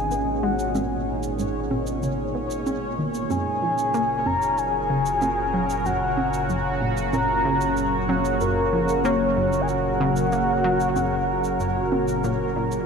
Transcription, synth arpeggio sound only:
0.11 0.21 B3 medium
0.43 0.60 G#3 loud
0.75 1.00 G#2 medium
1.39 1.56 G#2 medium
1.71 1.88 B2 medium
2.03 2.13 C#3 medium
2.35 2.52 B3 medium
2.98 3.09 D#3 medium
3.31 3.56 F#2 medium
3.62 3.79 F3 medium
3.94 4.19 A#3 loud
4.26 4.36 F#2 medium
4.90 5.15 C#3 loud
5.22 5.32 A#3 medium
5.54 5.70 F#3 loud
5.86 6.11 F#2 medium
6.49 6.66 F#2 medium
6.81 6.98 A#2 medium
7.13 7.23 A#2 medium
7.45 7.70 C#3 loud
8.09 8.26 F#3 loud
8.41 8.66 F#2 medium
8.73 8.90 F3 medium
9.05 9.30 A#3 loud
9.37 9.47 F#2 medium
10.01 10.26 C#3 loud
10.32 10.43 A#3 medium
10.64 10.81 F#3 loud
10.96 11.21 F#2 medium
11.60 11.77 F#2 medium
11.92 12.09 A#2 medium
12.24 12.34 A#2 medium
12.56 12.66 A#2 medium

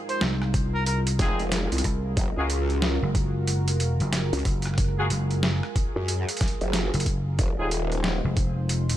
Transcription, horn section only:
1.19 1.40 C4 medium
1.19 1.40 D#4 medium
1.19 1.40 F4 medium
1.19 1.40 G#4 medium
2.37 2.45 A#3 medium
2.37 2.45 F4 medium
2.37 2.45 F#4 medium
2.37 2.45 G#4 medium
4.98 5.06 A#3 medium
4.98 5.06 F4 medium
4.98 5.06 F#4 medium
4.98 5.06 G#4 loud
7.59 7.67 C4 medium
7.59 7.67 D#4 medium
7.59 7.67 F4 medium
7.59 7.67 G#4 medium

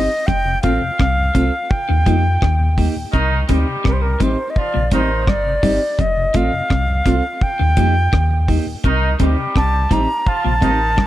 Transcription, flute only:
0.00 0.28 D#5 loud
0.27 0.62 G5 loud
0.62 1.72 F5 loud
1.70 2.77 G5 loud
3.88 3.94 A#4 medium
3.93 4.03 C5 medium
4.02 4.24 A#4 medium
4.23 4.52 C5 medium
4.50 4.60 D#5 medium
4.58 4.93 D5 medium
4.94 5.30 C5 medium
5.29 6.02 D5 medium
6.01 6.38 D#5 medium
6.36 7.44 F5 loud
7.43 8.49 G5 loud
9.57 9.94 A5 loud
9.93 10.30 A#5 loud
10.28 11.06 A5 loud

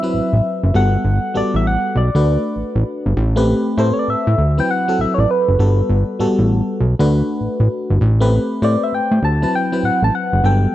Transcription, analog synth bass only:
0.14 0.21 A1 medium
0.33 0.41 A1 medium
0.63 0.72 F#1 medium
0.74 0.97 G1 loud
1.05 1.19 G1 loud
1.35 1.43 A1 soft
1.54 1.77 A1 medium
1.95 2.10 B1 loud
2.15 2.38 D2 medium
2.56 2.64 A1 soft
2.75 2.84 A1 medium
3.06 3.14 G1 medium
3.17 3.54 A1 loud
3.77 3.92 A2 loud
4.08 4.16 A2 soft
4.27 4.35 A2 loud
4.38 4.61 D2 medium
4.99 5.07 A1 medium
5.18 5.26 A1 medium
5.48 5.57 F#1 medium
5.59 5.82 G1 loud
5.89 6.04 G1 loud
6.20 6.27 A1 soft
6.39 6.62 A1 medium
6.80 6.95 B1 medium
6.99 7.22 D2 medium
7.41 7.48 A1 soft
7.60 7.68 A1 medium
7.90 7.99 G1 medium
8.01 8.39 A1 loud
8.62 8.77 A2 loud
8.93 9.00 A2 soft
9.11 9.20 A2 medium
9.22 9.46 D2 loud
9.83 9.91 A1 soft
10.02 10.11 A1 medium
10.33 10.41 F#1 medium
10.44 10.67 G1 loud

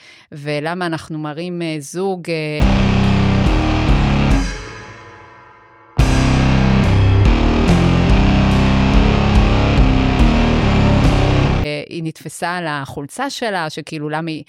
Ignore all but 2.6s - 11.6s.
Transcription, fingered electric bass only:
2.61 3.42 C1 medium
3.46 3.85 D#1 medium
3.88 4.28 C#1 medium
5.99 6.79 C1 medium
6.84 7.23 C1 medium
7.25 7.65 D#1 medium
7.68 8.07 F1 loud
8.10 8.90 C1 medium
8.94 9.74 C#1 loud
9.77 10.17 C1 medium
10.19 10.59 D#1 medium
10.62 11.01 C#1 medium
11.04 11.43 C1 medium
11.47 11.64 C1 medium

